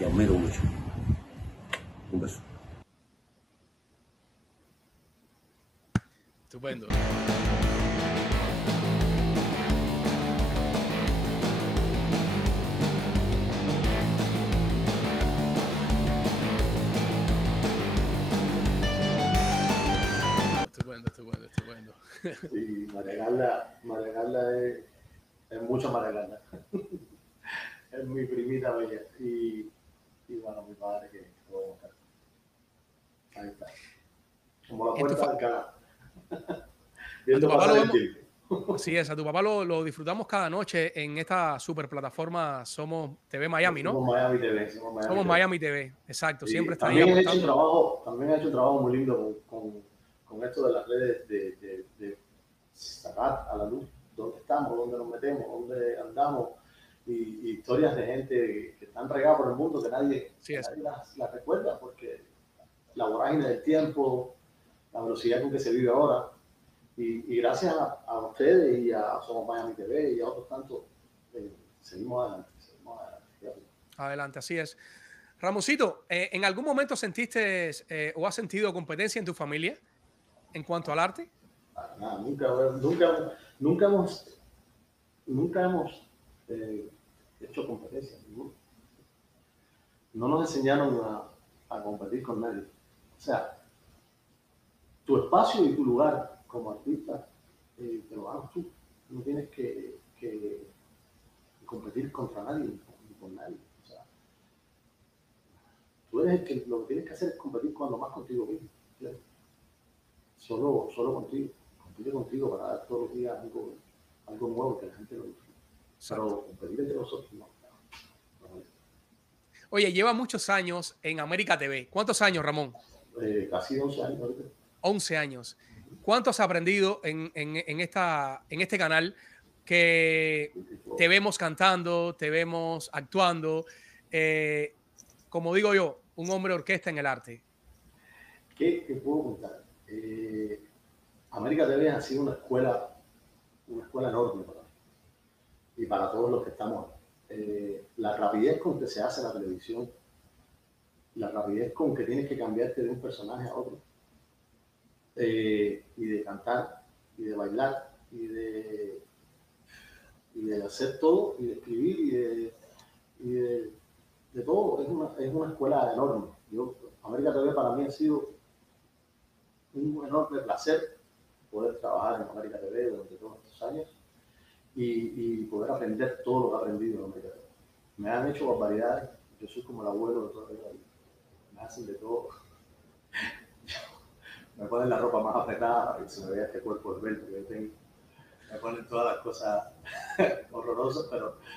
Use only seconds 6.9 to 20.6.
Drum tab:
CC |x-x-x-x-x-x-----|----------------|----------------|----------------|
HH |----------------|o-o-o-o-o-o-o-o-|o-o-o-o-o-o-o-o-|o-o-o-o-o-o-o-o-|
SD |----o-------o-o-|----o-------o---|----o-------o---|----o-------o---|
BD |o-----o-o-o-----|o-------o-o-----|o-------o-o-----|o-------o-o-----|

CC |----------------|----------------|----------------|----------------|
HH |o-o-o-o-o-o-----|o-o-o-o-o-o-o-o-|o-o-o-o-o-o-o-o-|o-o-o-o-o-o-o-o-|
SD |----o-------o-o-|----o-------o---|----o-------o---|----o-------o---|
BD |o-------o-o-----|o-------o-o-----|o-------o-o-----|o-------o-o-----|

CC |----------------|x-x-x-x-x-x-x-x-|
HH |o-o-o-o-o-o-----|----------------|
SD |----o-------o-o-|----o-------o---|
BD |o-------o-o-----|o-----ooo-------|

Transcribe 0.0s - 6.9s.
admiro mucho. Un beso. Estupendo,